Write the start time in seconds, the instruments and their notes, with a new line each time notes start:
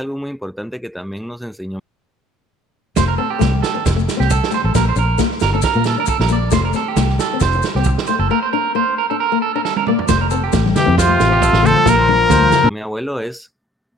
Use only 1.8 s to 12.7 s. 2.96 fingered electric bass F1, nylon-string guitar A3, clean electric guitar C5, kick, snare, maracas
3.08 clean electric guitar A#4
3.18 nylon-string guitar C4, clean electric guitar A4
3.30 clean electric guitar G4
3.39 fingered electric bass C2, nylon-string guitar A3, kick, snare, maracas
3.62 clean electric guitar A4, snare, maracas
3.75 muted nylon-string guitar stroke
3.86 fingered electric bass F1, muted clean electric guitar stroke, kick, snare, maracas
3.96 nylon-string guitar A3, maracas
4.08 snare, maracas
4.17 fingered electric bass C2, nylon-string guitar C4, clean electric guitar G4, snare
4.30 clean electric guitar A4, kick, maracas
4.44 snare
4.51 nylon-string guitar A3, clean electric guitar C5, snare, maracas
4.64 fingered electric bass A1, clean electric guitar A4
4.75 fingered electric bass A#1, nylon-string guitar A#3, clean electric guitar A#4, kick, snare, maracas
4.89 clean electric guitar C5
4.96 fingered electric bass A#1, nylon-string guitar D4, clean electric guitar A#4, maracas
5.18 nylon-string guitar A#3, kick, snare, maracas
5.31 snare
5.40 fingered electric bass G1, clean electric guitar A#4, snare, maracas
5.54 clean electric guitar A4, muted nylon-string guitar stroke
5.62 clean electric guitar A#4, kick, snare, maracas
5.74 fingered electric bass A#2, nylon-string guitar A#3, maracas
5.84 clean electric guitar A4, snare, maracas
5.98 nylon-string guitar D4, clean electric guitar A#4
6.06 clean electric guitar A4, kick, maracas
6.19 fingered electric bass A#1, clean electric guitar A#4, snare
6.29 nylon-string guitar A#3, clean electric guitar D5, maracas
6.51 fingered electric bass F1, nylon-string guitar A3, clean electric guitar C5, kick, snare, maracas
6.65 clean electric guitar A#4
6.73 nylon-string guitar C4, clean electric guitar A4, snare, maracas
6.88 clean electric guitar G4
6.96 fingered electric bass C2, nylon-string guitar A3, kick, snare, maracas
7.09 snare
7.19 clean electric guitar A4, snare, maracas
7.33 nylon-string guitar C4
7.40 fingered electric bass F1, clean electric guitar C5, kick, snare, maracas
7.52 nylon-string guitar F3, maracas
7.62 snare, maracas
7.75 fingered electric bass C2, nylon-string guitar C4, clean electric guitar G4, snare
7.84 muted clean electric guitar stroke, kick, maracas
7.98 snare
8.07 nylon-string guitar A3, clean electric guitar C5, maracas
8.19 fingered electric bass F#1, clean electric guitar A4
8.31 nylon-string guitar A#3, clean electric guitar A#4
8.43 clean electric guitar C5
8.53 nylon-string guitar D4, clean electric guitar A#4
8.75 nylon-string guitar A#3, clean electric guitar C5
8.98 clean electric guitar A#4
9.10 nylon-string guitar D4, clean electric guitar A4
9.20 clean electric guitar A#4
9.32 nylon-string guitar A#3
9.42 clean electric guitar A4
9.56 nylon-string guitar D4, clean electric guitar A#4
9.65 clean electric guitar A4, snare
9.76 clean electric guitar A#4, high tom
9.87 nylon-string guitar A#3, clean electric guitar D5, mid tom
9.99 floor tom
10.08 fingered electric bass F1, nylon-string guitar A3, clean electric guitar C5, kick, snare, maracas
10.21 clean electric guitar A#4
10.31 nylon-string guitar C4, clean electric guitar A4, maracas
10.44 clean electric guitar G4
10.52 fingered electric bass A1, nylon-string guitar A3, kick, snare, maracas
10.66 snare, high conga
10.76 trombone E3, trumpet G4, snare, low conga, maracas
10.86 fingered electric bass F2, nylon-string guitar C4
10.98 trombone C3, trumpet F4, clean electric guitar C5, kick, snare, maracas
11.07 nylon-string guitar A3
11.20 fingered electric bass A1, snare, maracas
11.29 nylon-string guitar C4, clean electric guitar G4
11.42 clean electric guitar A4, kick, maracas
11.53 fingered electric bass A1, snare
11.63 nylon-string guitar A3, trumpet A4, clean electric guitar C5, low conga, maracas
11.68 trombone F3
11.76 clean electric guitar A4, high conga
11.86 fingered electric bass A#1, nylon-string guitar A#3, clean electric guitar A#4, trumpet A#4, kick, snare, maracas
11.92 trombone F3
11.99 clean electric guitar C5
12.09 nylon-string guitar D4, clean electric guitar A#4, high conga
12.30 fingered electric bass D2, nylon-string guitar A#3, clean electric guitar C5, kick, snare, maracas
12.42 high conga
12.51 clean electric guitar A#4, snare, low conga, maracas
12.64 fingered electric bass A#2, nylon-string guitar D4, clean electric guitar A4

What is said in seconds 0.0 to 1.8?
algo muy importante que también nos enseñó